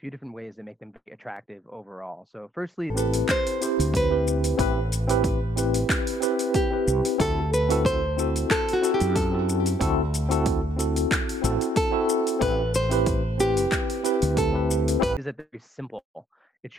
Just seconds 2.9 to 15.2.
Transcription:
Already playing: A1 A4
2.94 C4 E4 G4 B4, shaker
3.14 open hi-hat, shaker
3.29 C5, kick, clap, open hi-hat, shaker
3.47 open hi-hat
3.61 C4 E4 G4 C5, open hi-hat, shaker
3.79 D2, open hi-hat, shaker
3.94 B4, kick, open hi-hat, shaker
4.10 C4 E4 G4 B4
4.28 shaker
4.44 open hi-hat, shaker
4.57 A1 C4 E4 G4 B4, kick, open hi-hat, shaker
4.92 open hi-hat, shaker
5.07 C4 E4 G4 B4, open hi-hat, shaker
5.24 kick, open hi-hat, shaker
5.56 C4 E4 G4 B4, open hi-hat, shaker
5.74 open hi-hat, shaker
5.89 kick, clap, open hi-hat, shaker
6.07 open hi-hat
6.20 C4 E4 G4 B4, open hi-hat, shaker
6.39 open hi-hat, shaker
6.54 G4, kick, open hi-hat, shaker
6.70 C4 E4 G4 B4
6.87 C2, shaker
7.05 open hi-hat, shaker
7.18 D2 C4 E4 F#4 A4, kick, open hi-hat, shaker
7.54 B4, shaker
7.69 C4 E4 F#4 A4, open hi-hat, shaker
7.85 C5, kick, open hi-hat, shaker
8.17 C4 E4 F#4 A4, shaker
8.36 open hi-hat, shaker
8.50 A4, kick, clap, open hi-hat, shaker
8.69 open hi-hat
8.73 F#4
8.81 C4 E4 F#4 A4, open hi-hat, shaker
8.94 G4
9.00 F#2, open hi-hat, shaker
9.15 A4, kick, open hi-hat, shaker
9.31 C4 E4 F#4 A4
9.49 shaker
9.66 open hi-hat, shaker
9.80 D2 C4 E4 F#4 A4, kick, open hi-hat, shaker
10.14 open hi-hat, shaker
10.29 C4 E4 F#4 A4, open hi-hat, shaker
10.46 kick, open hi-hat, shaker
10.76 C4 E4 F#4 A4, open hi-hat, shaker
10.96 open hi-hat, shaker
11.11 kick, clap, open hi-hat, shaker
11.29 open hi-hat
11.41 A1 C4 E4 F#4 A4, open hi-hat, shaker
11.61 open hi-hat, shaker
11.76 A4, kick, open hi-hat, shaker
11.91 C4 E4 F#4 A4
12.09 shaker
12.27 open hi-hat, shaker
12.39 A1 C4 E4 G4 B4, kick, open hi-hat, shaker
12.74 C5, shaker
12.90 C4 E4 G4 B4, open hi-hat, shaker
13.06 kick, open hi-hat, shaker
13.38 C4 E4 G4 B4, shaker
13.57 open hi-hat, shaker
13.72 kick, clap, open hi-hat, shaker
13.90 open hi-hat
14.03 C4 E4 G4 B4, open hi-hat, shaker
14.22 D2, open hi-hat, shaker
14.37 A4, kick, open hi-hat, shaker
14.52 C4 E4 G4 B4
14.71 shaker
14.88 open hi-hat, shaker
15.00 A1 C4 E4 G4 B4, kick, open hi-hat
15.04 shaker

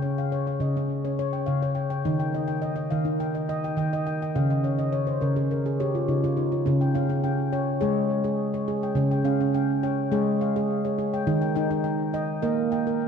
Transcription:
Already playing: C#3 G5
0.02 C#5
0.18 F5
0.32 C#5
0.47 C#5
0.60 C#3 D#5
0.77 C#4
1.05 C#5
1.19 C#5
1.33 G5
1.46 C#3 F5
1.62 C#5
1.75 G5
1.90 G5
2.05 D#3 D#4
2.20 G5
2.34 D#5
2.48 G5
2.62 D#5
2.76 D#5
2.90 D#3 F5
3.05 D#4
3.20 G5
3.35 D#5
3.49 D#5
3.64 G5
3.77 D#3 G5
3.93 D#5
4.07 G5
4.22 G5
4.35 C#3 C#4 F5
4.50 D#5
4.64 C#5
4.79 D#5
4.92 C#5
5.07 C5
5.21 C#3 A#4
5.36 C#4 G#4
5.51 A#4
5.66 G#4
5.80 G4 C#5
5.95 F4
6.08 C#3 D#4
6.24 F4 C#5
6.37 D#4
6.52 F4
6.66 C#3 C#4
6.81 G5
6.95 C#4 F5
7.09 C#4
7.24 G5
7.52 C#5 G5
7.81 G#3 G#4 C#5
8.24 G#4
8.54 C#5
8.68 G#4
8.83 G5
8.95 C#3 C#4
9.11 G5
9.25 C#4 F5
9.40 C#4
9.54 G5
9.83 C#5 G5
10.12 G#3 G#4 C#5
10.41 F5
10.56 G#4
10.85 C#5
10.98 G#4
11.14 G5
11.27 D#3 D#4
11.42 G5
11.56 D#4 G5
11.71 D#4
11.84 G5
12.14 D#5 G5
12.42 A#3 A#4 D#5
12.72 G5
12.87 A#4

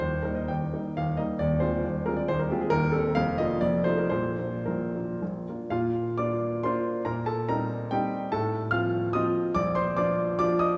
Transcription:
0.00 D#1 D#2 C5
0.23 G3 A#3 D#4 A#4
0.35 D#5
0.48 D#1 D#2 G5
0.73 G3 A#3 D#4
0.97 D#1 D#2 F5
1.17 G3 A#3 D#4 D#5
1.39 D#1 D#2 D5
1.60 G#3 C4 F4 C5
1.84 D#1 D#2
2.06 G#3 C4 F4 A#4
2.17 D5
2.28 D#1 D#2 C5
2.39 A#4
2.50 G#3 C4 F4 G4
2.61 G#4
2.70 D#1 D#2 A#4
2.92 G3 C4 G4 A4
3.15 F1 F2 F5
3.38 A#3 D4 F4 D#5
3.61 F1 F2 D5
3.84 A3 D#4 F4 C5
3.98 A#4
4.10 A#1 A#2 C5
4.38 A#3 D4 F4
4.66 A#1 A#2 A#4
4.95 A#3 D4 F4
5.22 A#1 A#2
5.49 A#3 D4 F4
5.70 A#2 F4 F5
6.18 A#3 D4 F4 D5 D6
6.63 A#3 D4 F4 C5 C6
7.05 A#2 A#4 A#5
7.26 A4 A5
7.49 G3 C4 D#4 A#4 A#5
7.91 G3 C4 D#4 G4 G5
8.32 A2 A4 A5
8.71 F3 C4 F4 F5 F6
9.13 F3 C4 F4 D#5 D#6
9.55 A#1 D5 D6
9.75 C5 C6
9.97 F3 D4 F4 D5 D6
10.39 F3 D4 F4 D5 D6
10.59 D#5 D#6

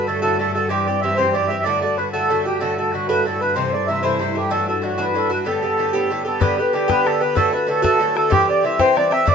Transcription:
Already playing: G2
0.06 A2 D3 A3 F#4 A4
0.21 A2 D3 A3 F#4 A4
0.39 A2 D3 A3 F#4 A4
0.53 D3 A3 F#4 A4
0.68 G2 E3 C4 G4
0.86 E3 C4 G4 D5
1.01 G2 E3 C4 G4 E5
1.16 G2 E3 C4 G4 C5
1.33 G2 E3 C4 G4 D5
1.47 C4 G4 E5
1.52 E3
1.63 A2 D3 A3 F#4 D5
1.81 D3 A3 F#4 D5
1.96 A2 D3 A3 F#4 B4
2.12 A2 D3 A3 F#4 A4
2.29 A2 D3 A3 F#4
2.45 D3 A3 F#4 G4
2.60 G2 A2 D3 A3 F#4 A4
2.77 D3 A3 F#4 A4
2.92 A2 D3 A3 F#4
3.07 A2 D3 A3 F#4 B4
3.24 A2 D3 A3 F#4 A4
3.40 D3 A3 F#4 B4
3.54 C3 E3 A3 E4 C5
3.73 E3 A3 E4 D5
3.87 C3 E3 A3 E4 E5
4.02 C3 E3 A3 E4 C5
4.19 C3 E3 A3 E4
4.35 E3 A3 E4 G4
4.50 A2 E3 D4 F#4 A4
4.68 E3 D4 F#4 A4
4.82 A2 E3 D4 F#4
4.97 A2 E3 D4 F#4 B4
5.14 A2 E3 D4 F#4 A4
5.30 E3 D4 F#4 B4
5.45 A2 D3 B3 G4 A4
5.62 D3 B3 G4
5.78 A2 D3 B3 G4
5.93 A2 D3 B3 G4
6.10 A2 D3 B3 G4
6.24 D3 B3 G4 A4
6.40 G2 D3 B3 G4 B4, bodhran
6.57 D3 B3 G4 B4
6.73 G2 D3 B3 G4
6.88 G2 D3 B3 G4 B4, bodhran
7.05 G2 D3 B3 G4 A4, bodhran
7.20 D3 B3 G4 B4
7.35 A2 D3 A3 F#4 A4, bodhran
7.52 D3 A3 F#4 B4
7.67 A2 D3 A3 F#4 A4
7.82 A2 D3 A3 F#4 A4, bodhran
7.96 A2 A4
8.00 D3 A3 F#4
8.07 A4
8.15 D3 A3 F#4 A4, bodhran
8.30 G2 E3 C4 G4, bodhran
8.48 E3 C4 G4 D5
8.63 G2 E3 C4 G4 E5
8.79 G2 E3 C4 G4 C5, bodhran
8.95 G2 E3 C4 G4 D5, bodhran
9.11 E3 C4 G4 E5, bodhran
9.26 A2 D3 A3 F#4 D5, bodhran
9.30 D5

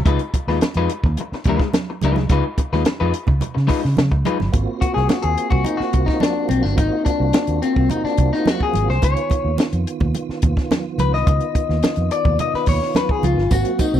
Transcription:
0.05 C#2 G#3 D#4 F4 B4, kick, closed hi-hat, muted conga
0.19 closed hi-hat
0.34 muted clean electric guitar stroke, kick, closed hi-hat, muted conga
0.48 D#2 G#3 D#4 F4 B4, snare
0.61 muted clean electric guitar stroke, snare, closed hi-hat, high conga
0.74 F2 G#3 D#4 F4 B4, closed hi-hat
0.90 muted clean electric guitar stroke, closed hi-hat
1.04 D#2, muted clean electric guitar stroke, kick
1.17 muted clean electric guitar stroke, closed hi-hat, muted conga
1.32 muted fingered electric bass stroke, muted clean electric guitar stroke, snare
1.44 D#2 G#3, kick, closed hi-hat, low conga
1.48 D#4 F4 B4
1.59 muted clean electric guitar stroke, kick, snare
1.73 snare, closed hi-hat, high conga
1.90 muted clean electric guitar stroke
2.02 C#2 G#3 D#4 F4 B4, closed hi-hat, high conga
2.16 C2, muted clean electric guitar stroke, snare, high conga
2.29 C#2 G#3 D#4 F4 B4, kick, closed hi-hat, muted conga
2.58 muted clean electric guitar stroke, kick, closed hi-hat, muted conga
2.72 D#2 G#3 D#4 F4 B4, snare
2.85 muted clean electric guitar stroke, snare, closed hi-hat, high conga
3.00 F2 G#3 D#4 F4 B4
3.13 muted clean electric guitar stroke, closed hi-hat
3.27 C#2, muted clean electric guitar stroke, kick, low conga
3.41 muted clean electric guitar stroke, closed hi-hat, muted conga, low conga
3.55 C#3, muted clean electric guitar stroke, snare
3.67 G#3 D#4 F4 B4, kick, open hi-hat
3.83 C#3, muted clean electric guitar stroke, snare
3.97 C#3, snare, closed hi-hat, high conga
4.11 C#2, muted clean electric guitar stroke, kick
4.25 G#3 D#4 F4 B4, closed hi-hat, high conga
4.39 G1, muted clean electric guitar stroke, snare, high conga
4.52 G#1 A#3 C4 F4 F#4, kick, closed hi-hat, muted conga
4.81 F#4, kick, closed hi-hat
4.94 C2 G#4, snare
5.08 F#4, snare, closed hi-hat, high conga
5.22 D#2 G#4, closed hi-hat
5.38 closed hi-hat
5.50 C2 F#4, kick, low conga
5.64 D#4, closed hi-hat, muted conga
5.77 F#4, muted fingered electric bass stroke, snare
5.93 C2, kick, closed hi-hat, low conga
6.06 D#4, kick, snare
6.20 D4, snare, closed hi-hat, high conga
6.49 B1 C4, closed hi-hat, high conga
6.63 G1 D4, snare
6.78 G#1 D#4, kick, closed hi-hat, muted conga
7.05 D4, kick, closed hi-hat
7.20 C2
7.33 snare, closed hi-hat, high conga
7.47 D#2, closed hi-hat
7.62 C4, closed hi-hat
7.76 C2, kick
7.90 D#4, closed hi-hat, muted conga, low conga
8.04 D4, muted fingered electric bass stroke, snare
8.17 C2, kick, closed hi-hat, low conga
8.33 D#4, snare
8.46 F#4, snare, closed hi-hat, high conga
8.60 G#4, kick
8.73 G#1, closed hi-hat, high conga
8.88 C2 C5, snare
9.02 C#2 D#3 B3 F4 C#5, kick, closed hi-hat, muted conga
9.17 closed hi-hat
9.30 kick, closed hi-hat, muted conga
9.45 D#2
9.58 snare, closed hi-hat, high conga
9.73 F2, closed hi-hat
9.87 closed hi-hat
10.00 D#2, kick, low conga
10.15 closed hi-hat, muted conga
10.29 muted fingered electric bass stroke, snare
10.42 D#2, kick, closed hi-hat, low conga
10.57 kick, snare
10.71 snare, closed hi-hat, high conga
10.98 C#2 B4, closed hi-hat, high conga
11.13 C2 D#5, snare
11.27 C#2, kick, closed hi-hat, muted conga
11.41 closed hi-hat
11.55 kick, closed hi-hat
11.69 D#2, snare
11.83 snare, closed hi-hat, high conga
11.96 F2, closed hi-hat
12.11 D5, closed hi-hat
12.25 D#2, kick, low conga
12.39 D#5, closed hi-hat, muted conga, low conga
12.54 B4, muted fingered electric bass stroke, snare
12.66 D#2 C#5, kick, open hi-hat, low conga
12.82 snare
12.95 B4, snare, closed hi-hat, high conga
13.09 G#4, kick
13.23 C#2 F4, closed hi-hat, high conga
13.37 G1, snare
13.50 G#1 F#3 A#3 C4 F#4, kick, closed hi-hat, tambourine, muted conga
13.65 closed hi-hat
13.79 D#4, kick, closed hi-hat, tambourine, muted conga
13.94 C2 C4, tambourine

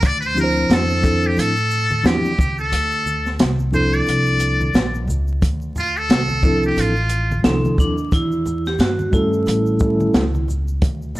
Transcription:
0.03 D2 D5, kick, closed hi-hat, shaker
0.20 B4, shaker
0.26 C5
0.35 F3 C4 D4 E4 G4, high conga, shaker
0.40 A#4 C5
0.57 shaker
0.70 F2, snare, closed hi-hat, shaker
0.74 A4
0.90 shaker
1.01 F3 C4 D4 E4 A4, kick, closed hi-hat, low conga, shaker
1.23 G4, shaker
1.37 A2 A4, closed hi-hat, shaker
1.57 shaker
1.71 shaker
1.91 high conga, shaker
2.03 E2 F3 C4 D4 E4 G4, snare, closed hi-hat, shaker
2.25 shaker
2.38 C#2, kick, low conga, shaker
2.40 shaker
2.58 A4, shaker
2.72 D2, closed hi-hat, shaker
2.92 shaker
3.06 high conga, shaker
3.26 snare, shaker
3.39 C2, snare, closed hi-hat, shaker
3.59 shaker
3.72 F3 C4 D4 E4 A4 C5, low conga, shaker
3.93 D5, shaker
4.07 C2, closed hi-hat, shaker
4.26 shaker
4.40 closed hi-hat, shaker
4.61 high conga, shaker
4.74 A#1, snare, closed hi-hat, shaker
4.95 shaker
5.08 C#2, low conga, shaker
5.10 shaker
5.28 shaker
5.42 D2, kick, closed hi-hat, shaker
5.62 shaker
5.76 F4, low conga, shaker
5.96 A4, shaker
6.09 C2, snare, closed hi-hat, shaker
6.29 high conga, shaker
6.42 F3 C4 D4 E4 A4, kick, low conga, shaker
6.63 G4, shaker
6.77 A1 F4, closed hi-hat, shaker
6.96 shaker
7.09 closed hi-hat, shaker
7.11 shaker
7.31 high conga, shaker
7.43 C2 F3 C4 D4 E4 A4, snare, closed hi-hat, high conga, shaker
7.65 high conga, shaker
7.78 D#2, kick, low conga, shaker
7.80 D4, shaker
7.98 shaker
8.12 E2 E4, kick, closed hi-hat, shaker
8.32 shaker
8.46 low conga, shaker
8.66 G4, snare, shaker
8.79 G2 F#4, snare, closed hi-hat, shaker
8.99 high conga, shaker
9.11 G3 A3 C#4 E4 A4, kick, low conga, shaker
9.33 shaker
9.46 A1, closed hi-hat, shaker
9.66 shaker
9.80 G3 A3 C#4 E4 A4, kick, shaker
10.00 high conga, shaker
10.14 C#2, snare, closed hi-hat, high conga, shaker
10.35 high conga, shaker
10.48 low conga, shaker
10.50 shaker
10.68 shaker
10.82 D2, kick, closed hi-hat, shaker
11.02 shaker
11.15 low conga, shaker

